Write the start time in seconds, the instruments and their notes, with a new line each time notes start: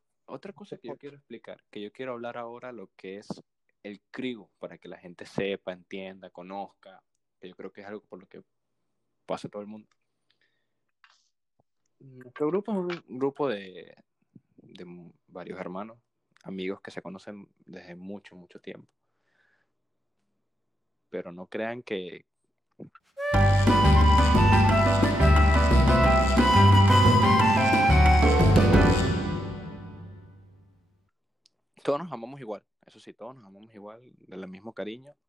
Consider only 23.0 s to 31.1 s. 23.17 flute D5
23.33 fingered electric bass G1, grand piano G3 G4 G5, high bongo, high conga, high timbale, long guiro
23.50 high bongo, high conga
23.67 grand piano B3 B4 D5, flute B5, high bongo, high conga, high timbale, low timbale, short guiro
23.84 fingered electric bass D2, grand piano G3 G4 G5, high bongo, high conga, high timbale, short guiro
23.95 flute C6
24.01 flute B5, high bongo, high conga, long guiro
24.18 grand piano B3 B4 D5, high conga, high timbale
24.34 fingered electric bass G1, flute A5, high bongo, low bongo, high conga, low timbale, short guiro
24.52 grand piano G3 G4 G5, high bongo, high conga, high timbale, short guiro
24.69 flute E5, high bongo, high conga, high timbale, long guiro
24.86 grand piano B3 B4 D5, high bongo, high conga
25.02 flute D5, high bongo, high conga, high timbale, low timbale, short guiro
25.20 fingered electric bass D2, grand piano G3 G4 G5, flute E5, high bongo, high conga, short guiro
25.36 high bongo, high conga, high timbale, long guiro
25.54 grand piano B3 B4 D5, high conga, high timbale
25.70 fingered electric bass C2, high bongo, low bongo, high conga, low timbale, short guiro
25.87 grand piano B3 B4 C5, flute E5, high bongo, high conga, high timbale, short guiro
26.04 grand piano G3 G4 G5, high bongo, high timbale, long guiro
26.20 high bongo, high conga
26.37 grand piano B3 B4 C5, flute B5, high bongo, high conga, high timbale, low timbale, short guiro
26.54 fingered electric bass G2, grand piano G3 G4 G5, high bongo, high conga, high timbale, short guiro
26.70 flute B5, high bongo, high conga, long guiro
26.88 grand piano B2 B4 C5, flute B5, high timbale
27.05 fingered electric bass A2, high bongo, low bongo, high conga, low timbale, short guiro
27.22 grand piano G3 G4 G5, flute C6, high bongo, high conga, high timbale, short guiro
27.39 flute A5, high bongo, high conga, high timbale, long guiro
27.56 grand piano C4 C5 E5, flute G5, high bongo, high conga
27.72 high bongo, high conga, high timbale, low timbale, short guiro
27.89 fingered electric bass D2, grand piano F#3 F#4 F#5, flute F#5, high bongo, high conga, short guiro
28.06 high bongo, high conga, high timbale, long guiro
28.22 grand piano A3 A4 C5, high conga, high timbale
28.39 fingered electric bass G1, high bongo, low bongo, low conga, high timbale, short guiro
28.56 grand piano B3 B4 D5, high bongo, low conga, low timbale, short guiro
28.73 fingered electric bass G1, grand piano G3 D4 F#4 G4 A4 B4, flute D5, low bongo, low conga, low timbale, long guiro